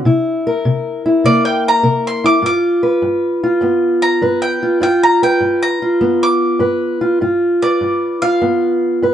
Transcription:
0.05 steel-string acoustic guitar C3 E4
0.47 steel-string acoustic guitar A#4
0.65 steel-string acoustic guitar C3
1.06 steel-string acoustic guitar E4
1.24 steel-string acoustic guitar C3 A#3, mandolin D5
1.45 mandolin G5
1.68 mandolin A#5
1.83 steel-string acoustic guitar C3 A#4
2.07 mandolin C6
2.24 steel-string acoustic guitar E4, mandolin D6
2.42 steel-string acoustic guitar G2 F4
2.46 mandolin D6
2.83 steel-string acoustic guitar B4
3.02 steel-string acoustic guitar G2
3.44 steel-string acoustic guitar F4
3.61 steel-string acoustic guitar G2 B3
4.02 mandolin A#5
4.22 steel-string acoustic guitar G2 B4
4.42 mandolin G5
4.63 steel-string acoustic guitar F4
4.80 steel-string acoustic guitar G2 F4, mandolin G5
5.03 mandolin A#5
5.23 steel-string acoustic guitar B4, mandolin G5
5.41 steel-string acoustic guitar G2
5.63 mandolin A#5
5.82 steel-string acoustic guitar F4
6.01 steel-string acoustic guitar G2 B3
6.23 mandolin D6
6.59 steel-string acoustic guitar G2 B4
7.01 steel-string acoustic guitar F4
7.21 steel-string acoustic guitar G2 F4
7.62 steel-string acoustic guitar B4, mandolin D5
7.81 steel-string acoustic guitar G2
8.22 steel-string acoustic guitar F4, mandolin F5
8.42 steel-string acoustic guitar G2 B3
9.02 steel-string acoustic guitar G2 B4

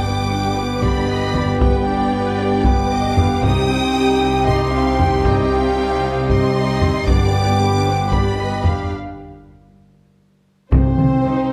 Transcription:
Already playing: double bass section G1, cello section G2, french horn section G3 B3, trumpet section G4, violin section G5 D6
0.05 viola section B3 B4
0.31 viola section D4 G4, violin section G5
0.57 viola section B3 B4, violin section B4
0.82 viola section D4 G4, violin section D5 B5, taiko
1.09 viola section B3 B4, violin section D#5
1.35 viola section D4 G4, violin section D5, taiko low
1.60 viola section B3 B4, violin section B4 G5, taiko
1.86 viola section D4 G4, violin section D5
2.15 viola section B3 B4
2.40 viola section D4 G4
2.64 viola section B3 B4, violin section B4 D6, taiko
2.91 viola section D4 G4, violin section D#5
3.17 viola section B3 B4, violin section F5, taiko low
3.42 double bass section C2, timpani C3, cello section C3, french horn section G3 C4, viola section D#4 G4, trumpet section G4, violin section G5 D#6, taiko
3.70 viola section C4 D#4
3.95 viola section D#4 G4
4.21 viola section C4 D#4
4.46 viola section D#4 G4, violin section D#5 C6, taiko
4.73 viola section C4 D#4, violin section F5
4.99 viola section D#4 G4, violin section G5, taiko low
5.25 viola section C4 D#4, violin section D#5 G5, taiko
5.51 viola section D#4 G4, violin section F5
5.76 viola section C4 D#4
6.03 viola section D#4 G4
6.29 viola section C4 D#4, violin section D#5 C6, taiko
6.56 viola section D#4 G4
6.82 viola section C4 D#4, taiko low
7.07 double bass section G1, cello section G2, timpani G2, french horn section G3 B3, viola section D4 G4, trumpet section G4, violin section D5 D6, taiko
7.35 viola section B3 B4
7.61 viola section D4 G4, violin section B4
7.87 viola section B3 B4, violin section C5
8.11 viola section D4 G4, violin section D5 B5, taiko
8.39 viola section B3 B4, violin section D#5
8.64 viola section D4 G4, violin section F5, taiko low
10.72 double bass section C2, cello section C3, timpani C3, french horn section C4, violin section C5, taiko
10.98 double bass section C2, cello section C3, taiko mid
11.24 double bass section C2, cello section C3, viola section D#4

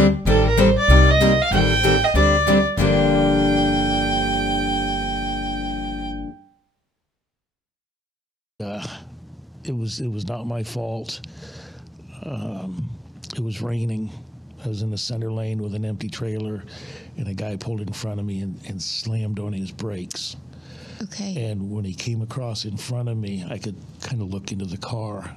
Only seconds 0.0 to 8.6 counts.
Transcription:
Already playing: upright bass D2
0.25 upright bass A1, steel-string acoustic guitar D#3 G3 C4 G4 A4, violin A4
0.47 violin A#4
0.57 steel-string acoustic guitar D#3 G3 C4 G4 A4, violin C5
0.78 violin D5
0.88 upright bass C2, steel-string acoustic guitar C3 G3 A#3 D#4 G4
1.11 violin D#5
1.21 steel-string acoustic guitar C3 G3 A#3 D#4 G4
1.42 violin F5
1.51 upright bass A1, steel-string acoustic guitar D#3 G3 C4 G4 A4, violin G5
1.83 steel-string acoustic guitar D#3 G3 C4 G4 A4
2.05 violin D#5
2.14 upright bass D2, steel-string acoustic guitar D3 G3 C4 D4 G4, violin D5
2.47 steel-string acoustic guitar D3 G3 C4 D4 G4
2.77 upright bass G1, steel-string acoustic guitar G2 D3 F3 A#3 D4 G4, violin G5

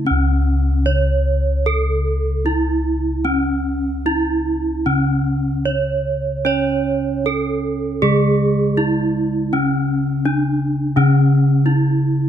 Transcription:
Already playing: kettle gongs C#3
0.05 kettle gongs C#4, bronze metallophone C#4
0.10 kettle gongs C#2
0.85 kettle gongs D4, bronze metallophone C#5
1.66 bronze metallophone A4
2.45 kettle gongs D4, bronze metallophone E4
3.25 bronze metallophone C#4, kettle gongs C#4
4.05 kettle gongs D4, bronze metallophone E4
4.86 kettle gongs C#3, bronze metallophone C#4
5.65 kettle gongs D4, bronze metallophone C#5
6.45 bronze metallophone C#4 C#5, kettle gongs C#5
7.24 kettle gongs D4, bronze metallophone A4
8.02 kettle gongs C#3, bronze metallophone G#3 G#4
8.77 kettle gongs D4, bronze metallophone E4
9.52 bronze metallophone C#3 C#4, kettle gongs C#4
10.25 kettle gongs D4, bronze metallophone D4
10.96 bronze metallophone C#3 C#4, kettle gongs C#3
11.66 kettle gongs D4, bronze metallophone E4

